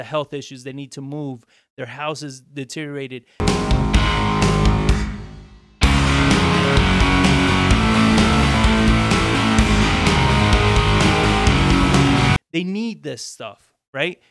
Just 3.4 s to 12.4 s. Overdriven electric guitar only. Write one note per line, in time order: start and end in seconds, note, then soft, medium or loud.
3.40 3.92 G#2 medium
3.40 3.93 D#3 medium
3.40 3.94 G#3 loud
3.93 4.87 G#2 medium
3.93 4.88 D#3 medium
3.93 4.88 G#3 loud
5.82 6.05 C#2 medium
5.82 6.05 G#2 medium
5.82 6.06 C#3 medium
6.06 6.28 C#2 medium
6.06 6.29 G#2 medium
6.06 6.30 C#3 medium
6.30 6.52 C#2 medium
6.30 6.53 G#2 loud
6.30 6.53 C#3 medium
6.53 6.76 C#2 medium
6.53 6.76 G#2 medium
6.53 6.76 C#3 medium
6.76 6.99 F#2 loud
6.76 7.00 C#3 loud
6.76 7.00 F#3 loud
7.00 7.22 F#2 medium
7.00 7.23 C#3 medium
7.00 7.24 F#3 loud
7.24 7.46 F#2 medium
7.24 7.47 C#3 medium
7.24 7.47 F#3 medium
7.47 7.70 F#2 medium
7.47 7.70 C#3 medium
7.47 7.70 F#3 medium
7.71 7.93 A2 loud
7.71 7.93 E3 medium
7.71 7.94 A3 loud
7.94 8.17 A2 medium
7.94 8.17 E3 medium
7.94 8.18 A3 medium
8.18 8.40 A2 medium
8.18 8.41 E3 medium
8.18 8.42 A3 medium
8.41 8.63 A2 medium
8.41 8.64 E3 medium
8.41 8.64 A3 medium
8.64 8.86 A2 medium
8.64 8.87 E3 loud
8.64 8.88 A3 loud
8.87 9.10 A2 medium
8.87 9.10 E3 loud
8.87 9.11 A3 loud
9.11 9.33 A2 medium
9.11 9.34 E3 medium
9.11 9.35 A3 medium
9.35 9.57 A2 medium
9.35 9.58 E3 medium
9.35 9.58 A3 loud
9.58 9.80 G#2 medium
9.58 9.81 D#3 loud
9.58 9.83 G#3 loud
9.82 10.04 G#2 medium
9.82 10.05 D#3 medium
9.82 10.06 G#3 medium
10.05 10.28 G#2 medium
10.05 10.29 D#3 medium
10.05 10.30 G#3 medium
10.29 10.51 G#2 medium
10.29 10.52 D#3 medium
10.29 10.53 G#3 medium
10.52 10.75 G#2 medium
10.52 10.76 D#3 medium
10.52 10.77 G#3 loud
10.76 10.99 G#2 medium
10.76 10.99 D#3 medium
10.76 11.01 G#3 loud
11.00 11.22 G#2 medium
11.00 11.22 D#3 medium
11.00 11.24 G#3 medium
11.23 11.45 G#2 medium
11.23 11.45 D#3 medium
11.23 11.47 G#3 loud
11.46 11.69 F#2 medium
11.46 11.70 C#3 loud
11.46 11.70 F#3 loud
11.70 11.92 F#2 medium
11.70 11.93 C#3 medium
11.70 11.93 F#3 medium
11.93 12.15 F#2 medium
11.93 12.16 C#3 medium
11.93 12.17 F#3 medium
12.17 12.36 F#2 medium
12.17 12.36 C#3 medium
12.17 12.36 F#3 medium